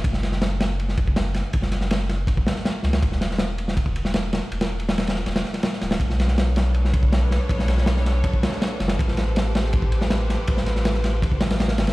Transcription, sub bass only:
X:1
M:4/4
L:1/8
Q:1/4=161
K:Bm
V:1 name="Sub bass" clef=bass
F,,,6- F,,, z | F,,,4 F,,, z2 C,, | E,,,6- E,,, z | E,,,4 E,,, z2 D,,, |
B,,,6- B,,, z | B,,,4 B,,, z2 F,,, | A,,,6- A,,, z | A,,,4 A,,, A,,,2 G,,, |]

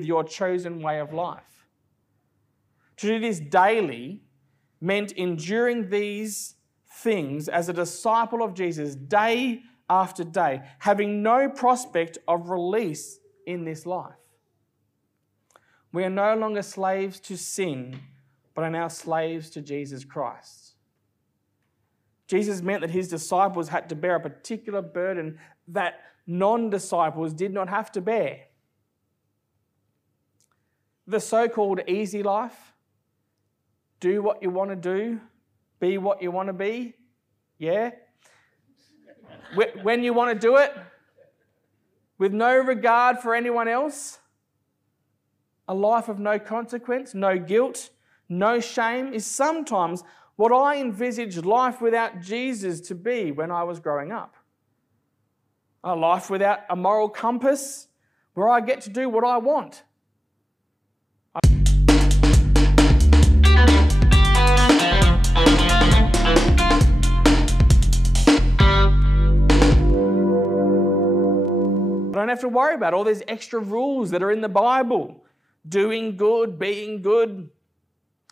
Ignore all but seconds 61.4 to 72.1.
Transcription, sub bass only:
X:1
M:4/4
L:1/16
Q:"Swing 16ths" 1/4=134
K:Gmix
V:1 name="Sub bass" clef=bass
G,,,12- G,,,2 D,,2- | D,,6 G,,,6- G,,, z2 F,,,- | F,,,4 F,,, z F,,,4 D,,,6 | F,,,6 F,,,6- F,,, z F,,, z |
G,,,12 z4 | z16 |]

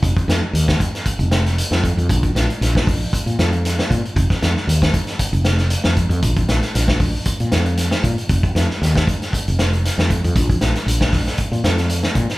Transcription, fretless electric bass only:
X:1
M:4/4
L:1/16
Q:"Swing 16ths" 1/4=116
K:Bbdor
V:1 name="Fretless electric bass" clef=bass
F,,, z F,, z E,,2 z3 F,,,4 F,,2 F,, | B,,,2 B,,, z B,,,4 z B,, F,,4 B,, z | F,,, z F,, z E,,2 z3 F,,,4 F,,2 F,, | B,,,2 B,,, z B,,,4 z B,, F,,4 B,, z |
F,,, z F,, z E,,2 z3 F,,,4 F,,2 F,, | B,,,2 B,,, z B,,,4 z B,, F,,4 B,, z |]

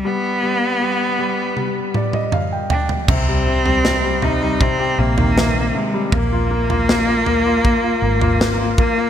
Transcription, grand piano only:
X:1
M:4/4
L:1/16
Q:1/4=79
K:Gphr
V:1 name="Grand piano"
z8 z2 d e f g g2 | [K:Cm] z16 | z16 |]
V:2 name="Grand piano" clef=bass
G,2 G,2 G,2 G,2 G,8 | [K:Cm] C, G, C, G, C, G, C, G, C, G C, E, C,2 C, G, | B, F B, F B, F B, F B, F B, F B, F B, F |]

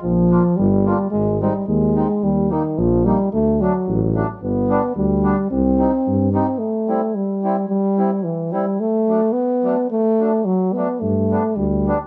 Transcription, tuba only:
X:1
M:2/4
L:1/8
Q:1/4=109
K:Cm
V:1 name="Tuba" clef=bass
B,,,2 G,,,2 | A,,,2 E,,2 | E,,2 B,,,2 | D,,2 =A,,,2 |
G,,,2 D,,2 | C,,2 G,,2 | [K:C] z4 | z4 |
z4 | z4 | G,,2 D,,2 |]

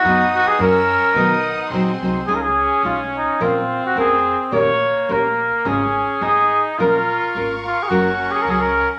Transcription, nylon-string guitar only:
X:1
M:2/4
L:1/8
Q:"Swing" 1/4=107
K:B
V:1 name="Nylon-string guitar"
[F,B,DB] z [F,CEA] z | [B,,D,F,B,DB] z [F,^B,D^B] [F,B,DB] | [K:Db] [D,A,EFA] z [A,EFA] z | [B,,F,B,DFB] z [B,DFB] z |
[B,,E,B,D=GB] z [B,DGB] z | [A,,D,A,DFA] z [A,CEA] z | [B,,F,B,DFB] z [B,DFB] z | [G,DGB] z [G,DGB] z |]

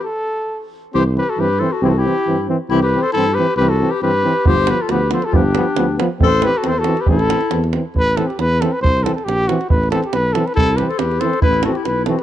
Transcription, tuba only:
X:1
M:2/4
L:1/8
Q:"Swing 16ths" 1/4=137
K:C
V:1 name="Tuba" clef=bass
z4 | C,,2 G,,2 | C,,2 G,,2 | C,,2 G,,2 |
C,,2 G,,2 | G,,,2 D,,2 | G,,,2 D,,2 | A,,,2 E,,2 |
A,,,2 E,,2 | A,,,2 E,,2 | C,,2 _B,,,2 | A,,,2 B,,,2 |
C,,2 E,,2 | A,,,2 B,,,2 |]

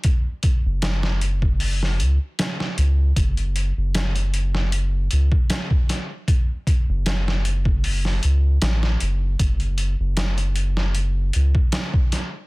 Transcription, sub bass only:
X:1
M:4/4
L:1/16
Q:"Swing 16ths" 1/4=77
K:F#m
V:1 name="Sub bass" clef=bass
z3 F,,,6- F,,, C,, z3 C,,2 | F,,,3 F,,,6- F,,, C,, z4 z | z3 F,,,6- F,,, C,,2 A,,,2 F,,,2 | F,,,3 F,,,6- F,,, C,, z4 z |]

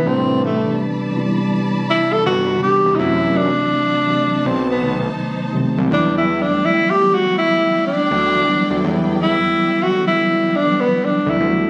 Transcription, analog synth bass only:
X:1
M:4/4
L:1/16
Q:"Swing 16ths" 1/4=82
K:Em
V:1 name="Analog synth bass" clef=bass
A,,,3 z8 z G,,,2 z E,,, | F,,3 z4 z B,,,4 z2 C,, C,, | E,,3 z8 z D,,2 z D,, | E,,3 z8 z2 D,, D,,2 |]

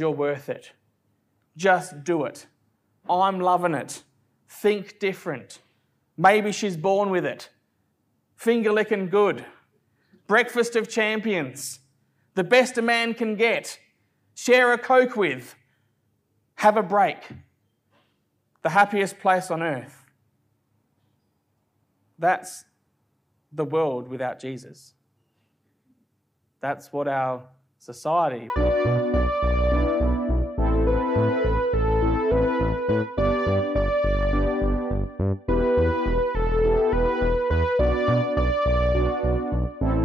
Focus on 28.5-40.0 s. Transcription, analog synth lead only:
X:1
M:4/4
L:1/8
Q:1/4=104
K:Bphr
V:1 name="Analog synth lead"
d2 d4- d z | B3 A2 B2 B | d2 d4- d z | B3 A2 B2 B |
d2 d4- d z |]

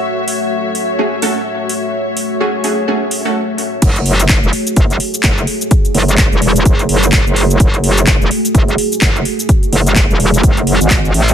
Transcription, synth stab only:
X:1
M:4/4
L:1/16
Q:"Swing 16ths" 1/4=127
K:F#m
V:1 name="Synth stab"
z8 [A,CFG] z [A,CFA] z4 z | z4 [A,CFG] z [A,CFG]2 [A,CFG] z2 [A,CFA] z4 | z16 | z16 |
z16 | z16 |]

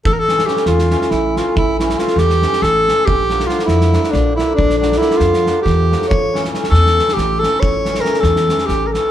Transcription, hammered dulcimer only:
X:1
M:7/8
L:1/8
Q:1/4=139
K:none
V:1 name="Hammered dulcimer" clef=bass
z [^C,E,A,^C] [C,E,A,C] z [C,E,A,C] z [C,E,A,C] | z [^C,E,A,^C] [C,E,A,C] z [C,E,A,C] z [C,E,A,C] | z [D,F,_B,D] [D,F,B,D] z [D,F,B,D] z [D,F,B,D] | z [D,F,_B,D] [D,F,B,D] z [D,F,B,D] z [D,F,B,D] |
z [^C,E,A,^C] [C,E,A,C] z [C,E,A,C] z [C,E,A,C] | z [^C,E,A,^C] [C,E,A,C] z [C,E,A,C] z [C,E,A,C] |]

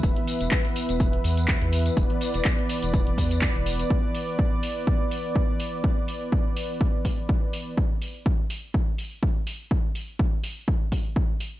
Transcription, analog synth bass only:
X:1
M:4/4
L:1/16
Q:"Swing 16ths" 1/4=124
K:C
V:1 name="Analog synth bass" clef=bass
E,,, z2 E,,, z3 E,,,2 z E,,2 z E,,2 z | E,,, z2 E,,, z3 E,,,2 z E,,2 z E,,,2 z | z16 | z16 |
z16 | z16 |]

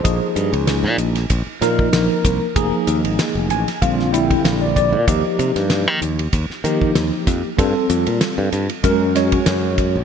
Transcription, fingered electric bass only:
X:1
M:4/4
L:1/16
Q:"Swing 16ths" 1/4=96
K:Bblyd
V:1 name="Fingered electric bass" clef=bass
B,,, z G,, _D,,2 B,, B,,,2 B,,, z B,,2 B,,, z C,, z | F,,, z _E,, _A,,, z F,,, =A,,, z B,,,4 B,,,3 B,, | _E,, z C, G,,2 _E, E,,2 E,, z E,2 E,, z F,, z | G,, z F,, B,, z G,, G,, z _G,,4 G,,3 C,, |]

